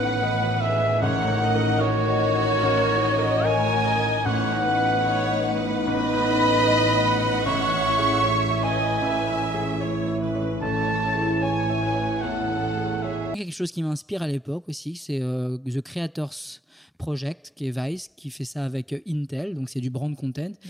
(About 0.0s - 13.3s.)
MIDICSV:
0, 0, Header, 1, 12, 480
1, 0, Start_track
1, 0, Tempo, 795756
1, 612, Time_signature, 4, 2, 24, 8
1, 1576, Tempo, 815217
1, 3496, Tempo, 790514
1, 6376, Tempo, 809717
1, 7993, End_track
2, 0, Start_track
2, 0, Title_t, "Cor anglais"
2, 0, Program_c, 0, 69
2, 0, Note_on_c, 0, 78, 107
2, 369, Note_on_c, 0, 76, 99
2, 378, Note_off_c, 0, 78, 0
2, 609, Note_off_c, 0, 76, 0
2, 615, Note_on_c, 0, 78, 101
2, 1089, Note_on_c, 0, 73, 114
2, 1098, Note_off_c, 0, 78, 0
2, 2066, Note_on_c, 0, 80, 113
2, 2075, Note_off_c, 0, 73, 0
2, 2545, Note_on_c, 0, 78, 108
2, 2554, Note_off_c, 0, 80, 0
2, 3330, Note_off_c, 0, 78, 0
2, 3490, Note_on_c, 0, 71, 127
2, 4435, Note_off_c, 0, 71, 0
2, 4462, Note_on_c, 0, 73, 124
2, 5176, Note_on_c, 0, 80, 96
2, 5185, Note_off_c, 0, 73, 0
2, 5894, Note_off_c, 0, 80, 0
2, 6378, Note_on_c, 0, 81, 94
2, 6856, Note_on_c, 0, 80, 84
2, 6865, Note_off_c, 0, 81, 0
2, 7322, Note_on_c, 0, 78, 72
2, 7331, Note_off_c, 0, 80, 0
2, 7803, Note_on_c, 0, 76, 58
2, 7812, Note_off_c, 0, 78, 0
2, 7993, Note_off_c, 0, 76, 0
2, 7993, End_track
3, 0, Start_track
3, 0, Title_t, "Flute"
3, 0, Program_c, 1, 73
3, 0, Note_on_c, 1, 78, 84
3, 373, Note_off_c, 1, 78, 0
3, 384, Note_on_c, 1, 76, 86
3, 623, Note_on_c, 1, 78, 93
3, 632, Note_off_c, 1, 76, 0
3, 1098, Note_off_c, 1, 78, 0
3, 1103, Note_on_c, 1, 73, 108
3, 2074, Note_on_c, 1, 80, 106
3, 2082, Note_off_c, 1, 73, 0
3, 2538, Note_off_c, 1, 80, 0
3, 2542, Note_on_c, 1, 78, 95
3, 3313, Note_off_c, 1, 78, 0
3, 3492, Note_on_c, 1, 83, 104
3, 4435, Note_off_c, 1, 83, 0
3, 4456, Note_on_c, 1, 85, 113
3, 5171, Note_on_c, 1, 80, 83
3, 5180, Note_off_c, 1, 85, 0
3, 5891, Note_off_c, 1, 80, 0
3, 6377, Note_on_c, 1, 81, 89
3, 6827, Note_off_c, 1, 81, 0
3, 6849, Note_on_c, 1, 80, 84
3, 7327, Note_on_c, 1, 78, 62
3, 7336, Note_off_c, 1, 80, 0
3, 7810, Note_off_c, 1, 78, 0
3, 7813, Note_on_c, 1, 76, 59
3, 7993, Note_off_c, 1, 76, 0
3, 7993, End_track
4, 0, Start_track
4, 0, Title_t, "Violin section"
4, 0, Program_c, 2, 48
4, 0, Note_on_c, 2, 78, 81
4, 368, Note_off_c, 2, 78, 0
4, 375, Note_on_c, 2, 76, 77
4, 608, Note_on_c, 2, 78, 83
4, 612, Note_off_c, 2, 76, 0
4, 1081, Note_off_c, 2, 78, 0
4, 1091, Note_on_c, 2, 73, 101
4, 2066, Note_off_c, 2, 73, 0
4, 2070, Note_on_c, 2, 80, 97
4, 2533, Note_on_c, 2, 78, 84
4, 2541, Note_off_c, 2, 80, 0
4, 3473, Note_off_c, 2, 78, 0
4, 3484, Note_on_c, 2, 83, 105
4, 4455, Note_off_c, 2, 83, 0
4, 4457, Note_on_c, 2, 85, 97
4, 5167, Note_off_c, 2, 85, 0
4, 5174, Note_on_c, 2, 80, 78
4, 5893, Note_off_c, 2, 80, 0
4, 6378, Note_on_c, 2, 81, 80
4, 6828, Note_off_c, 2, 81, 0
4, 6858, Note_on_c, 2, 80, 72
4, 7327, Note_off_c, 2, 80, 0
4, 7329, Note_on_c, 2, 78, 60
4, 7811, Note_off_c, 2, 78, 0
4, 7815, Note_on_c, 2, 76, 52
4, 7993, Note_off_c, 2, 76, 0
4, 7993, End_track
5, 0, Start_track
5, 0, Title_t, "Viola section"
5, 0, Program_c, 3, 48
5, 0, Note_on_c, 3, 71, 81
5, 614, Note_off_c, 3, 71, 0
5, 618, Note_on_c, 3, 73, 73
5, 850, Note_off_c, 3, 73, 0
5, 855, Note_on_c, 3, 75, 79
5, 1089, Note_on_c, 3, 66, 78
5, 1094, Note_off_c, 3, 75, 0
5, 1574, Note_off_c, 3, 66, 0
5, 1576, Note_on_c, 3, 70, 80
5, 1820, Note_off_c, 3, 70, 0
5, 1822, Note_on_c, 3, 75, 74
5, 2067, Note_off_c, 3, 75, 0
5, 2068, Note_on_c, 3, 73, 86
5, 2306, Note_off_c, 3, 73, 0
5, 2309, Note_on_c, 3, 75, 75
5, 2542, Note_off_c, 3, 75, 0
5, 2546, Note_on_c, 3, 73, 86
5, 2775, Note_on_c, 3, 71, 79
5, 2776, Note_off_c, 3, 73, 0
5, 3004, Note_off_c, 3, 71, 0
5, 3010, Note_on_c, 3, 73, 91
5, 3247, Note_off_c, 3, 73, 0
5, 3256, Note_on_c, 3, 71, 90
5, 3980, Note_on_c, 3, 75, 80
5, 3983, Note_off_c, 3, 71, 0
5, 4221, Note_on_c, 3, 78, 90
5, 4222, Note_off_c, 3, 75, 0
5, 4933, Note_off_c, 3, 78, 0
5, 4937, Note_on_c, 3, 73, 81
5, 5172, Note_off_c, 3, 73, 0
5, 5174, Note_on_c, 3, 75, 79
5, 5406, Note_off_c, 3, 75, 0
5, 5417, Note_on_c, 3, 76, 84
5, 5895, Note_off_c, 3, 76, 0
5, 5898, Note_on_c, 3, 73, 70
5, 6135, Note_off_c, 3, 73, 0
5, 6137, Note_on_c, 3, 71, 68
5, 6372, Note_off_c, 3, 71, 0
5, 6380, Note_on_c, 3, 69, 66
5, 6852, Note_off_c, 3, 69, 0
5, 6855, Note_on_c, 3, 73, 62
5, 7088, Note_off_c, 3, 73, 0
5, 7091, Note_on_c, 3, 71, 57
5, 7326, Note_off_c, 3, 71, 0
5, 7328, Note_on_c, 3, 69, 52
5, 7810, Note_off_c, 3, 69, 0
5, 7813, Note_on_c, 3, 73, 49
5, 7993, Note_off_c, 3, 73, 0
5, 7993, End_track
6, 0, Start_track
6, 0, Title_t, "Felt piano"
6, 0, Program_c, 4, 0
6, 0, Control_c, 4, 64, 127
6, 0, Note_on_c, 4, 33, 56
6, 0, Note_on_c, 4, 63, 51
6, 0, Note_on_c, 4, 71, 59
6, 0, Note_on_c, 4, 75, 50
6, 0, Note_on_c, 4, 78, 61
6, 73, Note_off_c, 4, 63, 0
6, 136, Note_off_c, 4, 75, 0
6, 136, Note_on_c, 4, 75, 61
6, 232, Note_off_c, 4, 71, 0
6, 298, Note_off_c, 4, 78, 0
6, 298, Note_on_c, 4, 78, 59
6, 390, Note_off_c, 4, 75, 0
6, 460, Note_on_c, 4, 75, 56
6, 550, Note_off_c, 4, 78, 0
6, 589, Note_off_c, 4, 33, 0
6, 614, Note_on_c, 4, 33, 72
6, 615, Note_off_c, 4, 75, 0
6, 622, Control_c, 4, 64, 0
6, 716, Control_c, 4, 64, 127
6, 772, Note_on_c, 4, 63, 56
6, 937, Note_on_c, 4, 70, 55
6, 1028, Note_off_c, 4, 63, 0
6, 1095, Note_on_c, 4, 75, 58
6, 1192, Note_off_c, 4, 70, 0
6, 1261, Note_on_c, 4, 78, 65
6, 1351, Note_off_c, 4, 75, 0
6, 1418, Note_on_c, 4, 75, 58
6, 1515, Note_off_c, 4, 78, 0
6, 1553, Note_off_c, 4, 33, 0
6, 1583, Note_on_c, 4, 33, 66
6, 1674, Note_off_c, 4, 75, 0
6, 1743, Note_on_c, 4, 63, 55
6, 1913, Note_on_c, 4, 70, 56
6, 2004, Note_off_c, 4, 63, 0
6, 2070, Note_on_c, 4, 75, 65
6, 2167, Note_off_c, 4, 70, 0
6, 2234, Note_on_c, 4, 78, 61
6, 2322, Note_off_c, 4, 75, 0
6, 2386, Note_on_c, 4, 75, 59
6, 2481, Note_off_c, 4, 78, 0
6, 2519, Note_off_c, 4, 33, 0
6, 2541, Note_off_c, 4, 75, 0
6, 2544, Note_on_c, 4, 33, 72
6, 2551, Control_c, 4, 64, 0
6, 2655, Control_c, 4, 64, 127
6, 2698, Note_on_c, 4, 63, 58
6, 2851, Note_on_c, 4, 71, 59
6, 2946, Note_off_c, 4, 63, 0
6, 3010, Note_on_c, 4, 75, 62
6, 3104, Note_off_c, 4, 71, 0
6, 3167, Note_on_c, 4, 78, 60
6, 3269, Note_off_c, 4, 75, 0
6, 3324, Note_on_c, 4, 75, 57
6, 3430, Note_off_c, 4, 78, 0
6, 3474, Note_off_c, 4, 33, 0
6, 3493, Note_on_c, 4, 33, 67
6, 3588, Note_off_c, 4, 75, 0
6, 3655, Note_on_c, 4, 63, 54
6, 3815, Note_on_c, 4, 71, 64
6, 3914, Note_off_c, 4, 63, 0
6, 3976, Note_on_c, 4, 75, 54
6, 4075, Note_off_c, 4, 71, 0
6, 4139, Note_on_c, 4, 78, 56
6, 4236, Note_off_c, 4, 75, 0
6, 4301, Note_on_c, 4, 75, 61
6, 4397, Note_off_c, 4, 78, 0
6, 4436, Note_off_c, 4, 33, 0
6, 4458, Note_on_c, 4, 33, 79
6, 4460, Note_off_c, 4, 75, 0
6, 4472, Control_c, 4, 64, 0
6, 4570, Control_c, 4, 64, 127
6, 4629, Note_on_c, 4, 61, 54
6, 4781, Note_on_c, 4, 68, 51
6, 4875, Note_off_c, 4, 61, 0
6, 4932, Note_on_c, 4, 73, 57
6, 5030, Note_off_c, 4, 68, 0
6, 5091, Note_on_c, 4, 76, 65
6, 5185, Note_off_c, 4, 73, 0
6, 5248, Note_on_c, 4, 73, 49
6, 5345, Note_off_c, 4, 76, 0
6, 5383, Note_off_c, 4, 33, 0
6, 5404, Note_on_c, 4, 33, 56
6, 5505, Note_off_c, 4, 73, 0
6, 5566, Note_on_c, 4, 61, 47
6, 5724, Note_on_c, 4, 68, 55
6, 5825, Note_off_c, 4, 61, 0
6, 5891, Note_on_c, 4, 73, 57
6, 5983, Note_off_c, 4, 68, 0
6, 6046, Note_on_c, 4, 76, 50
6, 6147, Note_off_c, 4, 73, 0
6, 6216, Note_on_c, 4, 73, 46
6, 6307, Note_off_c, 4, 76, 0
6, 6347, Note_off_c, 4, 33, 0
6, 6375, Note_on_c, 4, 33, 57
6, 6376, Note_off_c, 4, 73, 0
6, 6385, Control_c, 4, 64, 0
6, 6466, Control_c, 4, 64, 127
6, 6529, Note_on_c, 4, 61, 48
6, 6692, Note_on_c, 4, 68, 43
6, 6784, Note_off_c, 4, 61, 0
6, 6855, Note_on_c, 4, 73, 50
6, 6944, Note_off_c, 4, 68, 0
6, 7015, Note_on_c, 4, 76, 45
6, 7104, Note_off_c, 4, 73, 0
6, 7170, Note_on_c, 4, 73, 39
6, 7263, Note_off_c, 4, 76, 0
6, 7300, Note_off_c, 4, 33, 0
6, 7333, Note_on_c, 4, 40, 38
6, 7422, Note_off_c, 4, 73, 0
6, 7492, Note_on_c, 4, 61, 37
6, 7585, Note_off_c, 4, 40, 0
6, 7654, Note_on_c, 4, 68, 38
6, 7747, Note_off_c, 4, 61, 0
6, 7816, Note_on_c, 4, 73, 38
6, 7911, Note_off_c, 4, 68, 0
6, 7993, Note_off_c, 4, 73, 0
6, 7993, End_track
7, 0, Start_track
7, 0, Title_t, "Violin section"
7, 0, Program_c, 5, 48
7, 0, Note_on_c, 5, 71, 87
7, 366, Note_off_c, 5, 71, 0
7, 383, Note_on_c, 5, 68, 83
7, 616, Note_off_c, 5, 68, 0
7, 624, Note_on_c, 5, 70, 85
7, 1089, Note_off_c, 5, 70, 0
7, 1096, Note_on_c, 5, 66, 102
7, 2068, Note_off_c, 5, 66, 0
7, 2075, Note_on_c, 5, 70, 96
7, 2540, Note_on_c, 5, 71, 81
7, 2544, Note_off_c, 5, 70, 0
7, 3492, Note_on_c, 5, 75, 113
7, 3496, Note_off_c, 5, 71, 0
7, 4460, Note_off_c, 5, 75, 0
7, 4465, Note_on_c, 5, 76, 88
7, 5157, Note_off_c, 5, 76, 0
7, 5175, Note_on_c, 5, 71, 83
7, 5894, Note_off_c, 5, 71, 0
7, 6379, Note_on_c, 5, 73, 74
7, 6828, Note_off_c, 5, 73, 0
7, 6852, Note_on_c, 5, 73, 78
7, 7315, Note_off_c, 5, 73, 0
7, 7334, Note_on_c, 5, 69, 74
7, 7813, Note_off_c, 5, 69, 0
7, 7814, Note_on_c, 5, 68, 60
7, 7993, Note_off_c, 5, 68, 0
7, 7993, End_track
8, 0, Start_track
8, 0, Title_t, "Harp"
8, 0, Program_c, 6, 46
8, 0, Note_on_c, 6, 45, 77
8, 0, Note_on_c, 6, 51, 59
8, 0, Note_on_c, 6, 54, 51
8, 0, Note_on_c, 6, 66, 59
8, 0, Note_on_c, 6, 71, 62
8, 0, Note_on_c, 6, 78, 60
8, 0, Note_on_c, 6, 83, 58
8, 133, Note_off_c, 6, 71, 0
8, 140, Note_on_c, 6, 71, 64
8, 251, Note_off_c, 6, 66, 0
8, 258, Note_on_c, 6, 66, 64
8, 374, Note_off_c, 6, 54, 0
8, 381, Note_on_c, 6, 54, 59
8, 500, Note_on_c, 6, 63, 60
8, 614, Note_off_c, 6, 45, 0
8, 622, Note_on_c, 6, 45, 70
8, 630, Note_off_c, 6, 83, 0
8, 633, Note_off_c, 6, 71, 0
8, 735, Note_off_c, 6, 54, 0
8, 742, Note_on_c, 6, 54, 61
8, 855, Note_off_c, 6, 63, 0
8, 862, Note_on_c, 6, 63, 57
8, 973, Note_off_c, 6, 66, 0
8, 980, Note_on_c, 6, 66, 61
8, 1102, Note_on_c, 6, 70, 61
8, 1224, Note_on_c, 6, 75, 59
8, 1273, Note_off_c, 6, 51, 0
8, 1333, Note_off_c, 6, 78, 0
8, 1341, Note_on_c, 6, 78, 67
8, 1463, Note_on_c, 6, 82, 65
8, 1578, Note_off_c, 6, 78, 0
8, 1585, Note_on_c, 6, 78, 71
8, 1691, Note_off_c, 6, 82, 0
8, 1698, Note_on_c, 6, 82, 59
8, 1815, Note_off_c, 6, 78, 0
8, 1822, Note_on_c, 6, 78, 67
8, 1937, Note_off_c, 6, 75, 0
8, 1944, Note_on_c, 6, 75, 61
8, 2061, Note_off_c, 6, 70, 0
8, 2068, Note_on_c, 6, 70, 69
8, 2181, Note_off_c, 6, 66, 0
8, 2188, Note_on_c, 6, 66, 65
8, 2296, Note_off_c, 6, 54, 0
8, 2303, Note_on_c, 6, 54, 63
8, 2418, Note_off_c, 6, 63, 0
8, 2425, Note_on_c, 6, 63, 67
8, 2532, Note_off_c, 6, 45, 0
8, 2539, Note_on_c, 6, 45, 78
8, 2559, Note_off_c, 6, 70, 0
8, 2559, Note_off_c, 6, 82, 0
8, 2648, Note_off_c, 6, 54, 0
8, 2655, Note_on_c, 6, 54, 60
8, 2768, Note_off_c, 6, 63, 0
8, 2775, Note_on_c, 6, 63, 66
8, 2883, Note_off_c, 6, 66, 0
8, 2890, Note_on_c, 6, 66, 58
8, 3011, Note_on_c, 6, 71, 60
8, 3119, Note_off_c, 6, 75, 0
8, 3126, Note_on_c, 6, 75, 61
8, 3240, Note_off_c, 6, 78, 0
8, 3247, Note_on_c, 6, 78, 64
8, 3368, Note_on_c, 6, 83, 71
8, 3480, Note_off_c, 6, 78, 0
8, 3487, Note_on_c, 6, 78, 68
8, 3605, Note_off_c, 6, 83, 0
8, 3612, Note_on_c, 6, 83, 62
8, 3718, Note_off_c, 6, 78, 0
8, 3725, Note_on_c, 6, 78, 63
8, 3848, Note_off_c, 6, 75, 0
8, 3855, Note_on_c, 6, 75, 56
8, 3967, Note_off_c, 6, 71, 0
8, 3974, Note_on_c, 6, 71, 64
8, 4086, Note_off_c, 6, 66, 0
8, 4094, Note_on_c, 6, 66, 55
8, 4207, Note_off_c, 6, 54, 0
8, 4214, Note_on_c, 6, 54, 55
8, 4329, Note_off_c, 6, 63, 0
8, 4337, Note_on_c, 6, 63, 61
8, 4449, Note_off_c, 6, 45, 0
8, 4456, Note_on_c, 6, 45, 73
8, 4473, Note_off_c, 6, 78, 0
8, 4476, Note_off_c, 6, 54, 0
8, 4476, Note_off_c, 6, 66, 0
8, 4477, Note_off_c, 6, 63, 0
8, 4477, Note_off_c, 6, 71, 0
8, 4477, Note_off_c, 6, 83, 0
8, 4478, Note_off_c, 6, 75, 0
8, 4578, Note_on_c, 6, 52, 55
8, 4700, Note_on_c, 6, 61, 63
8, 4821, Note_on_c, 6, 64, 63
8, 5052, Note_on_c, 6, 73, 54
8, 5175, Note_on_c, 6, 76, 61
8, 5409, Note_off_c, 6, 76, 0
8, 5417, Note_on_c, 6, 76, 60
8, 5650, Note_off_c, 6, 76, 0
8, 5657, Note_on_c, 6, 76, 62
8, 5763, Note_off_c, 6, 73, 0
8, 5770, Note_on_c, 6, 73, 55
8, 6012, Note_off_c, 6, 64, 0
8, 6019, Note_on_c, 6, 64, 54
8, 6130, Note_off_c, 6, 52, 0
8, 6138, Note_on_c, 6, 52, 55
8, 6249, Note_off_c, 6, 61, 0
8, 6256, Note_on_c, 6, 61, 45
8, 6375, Note_off_c, 6, 45, 0
8, 6382, Note_on_c, 6, 45, 58
8, 6396, Note_off_c, 6, 52, 0
8, 6497, Note_on_c, 6, 52, 43
8, 6616, Note_off_c, 6, 61, 0
8, 6623, Note_on_c, 6, 61, 49
8, 6733, Note_off_c, 6, 64, 0
8, 6740, Note_on_c, 6, 64, 47
8, 6970, Note_off_c, 6, 73, 0
8, 6977, Note_on_c, 6, 73, 43
8, 7083, Note_off_c, 6, 76, 0
8, 7090, Note_on_c, 6, 76, 46
8, 7323, Note_off_c, 6, 76, 0
8, 7330, Note_on_c, 6, 76, 40
8, 7564, Note_off_c, 6, 76, 0
8, 7572, Note_on_c, 6, 76, 40
8, 7690, Note_off_c, 6, 73, 0
8, 7697, Note_on_c, 6, 73, 35
8, 7816, Note_on_c, 6, 56, 39
8, 7933, Note_off_c, 6, 64, 0
8, 7940, Note_on_c, 6, 64, 39
8, 7993, Note_off_c, 6, 45, 0
8, 7993, Note_off_c, 6, 52, 0
8, 7993, Note_off_c, 6, 56, 0
8, 7993, Note_off_c, 6, 61, 0
8, 7993, Note_off_c, 6, 64, 0
8, 7993, Note_off_c, 6, 73, 0
8, 7993, Note_off_c, 6, 76, 0
8, 7993, End_track
9, 0, Start_track
9, 0, Title_t, "French horn section"
9, 0, Program_c, 7, 60
9, 0, Note_on_c, 7, 51, 89
9, 0, Note_on_c, 7, 59, 92
9, 508, Note_off_c, 7, 59, 0
9, 610, Note_on_c, 7, 70, 93
9, 2515, Note_off_c, 7, 70, 0
9, 2517, Note_off_c, 7, 51, 0
9, 2538, Note_on_c, 7, 63, 99
9, 2540, Note_on_c, 7, 59, 97
9, 4436, Note_off_c, 7, 63, 0
9, 4437, Note_off_c, 7, 59, 0
9, 4461, Note_on_c, 7, 52, 88
9, 4465, Note_on_c, 7, 64, 91
9, 7993, Note_off_c, 7, 52, 0
9, 7993, Note_off_c, 7, 64, 0
9, 7993, End_track
10, 0, Start_track
10, 0, Title_t, "Cello section"
10, 0, Program_c, 8, 48
10, 0, Note_on_c, 8, 45, 78
10, 2517, Note_off_c, 8, 45, 0
10, 2543, Note_on_c, 8, 45, 80
10, 6352, Note_off_c, 8, 45, 0
10, 6375, Note_on_c, 8, 45, 63
10, 7993, Note_off_c, 8, 45, 0
10, 7993, End_track
11, 0, Start_track
11, 0, Title_t, "Timpani"
11, 0, Program_c, 10, 47
11, 615, Note_on_c, 10, 45, 92
11, 1311, Note_off_c, 10, 45, 0
11, 4459, Note_on_c, 10, 45, 77
11, 5144, Note_off_c, 10, 45, 0
11, 6375, Note_on_c, 10, 45, 72
11, 7062, Note_off_c, 10, 45, 0
11, 7993, End_track
12, 0, Start_track
12, 0, Title_t, "Double bass section"
12, 0, Program_c, 11, 48
12, 0, Note_on_c, 11, 33, 72
12, 2517, Note_off_c, 11, 33, 0
12, 2545, Note_on_c, 11, 33, 77
12, 6353, Note_off_c, 11, 33, 0
12, 6380, Note_on_c, 11, 33, 66
12, 7993, Note_off_c, 11, 33, 0
12, 7993, End_track
0, 0, End_of_file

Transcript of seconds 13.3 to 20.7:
Quelque chose qui m'inspire à l'époque aussi, c'est euh, The Creators Project, qui est Vice, qui fait ça avec euh, Intel, donc c'est du brand content,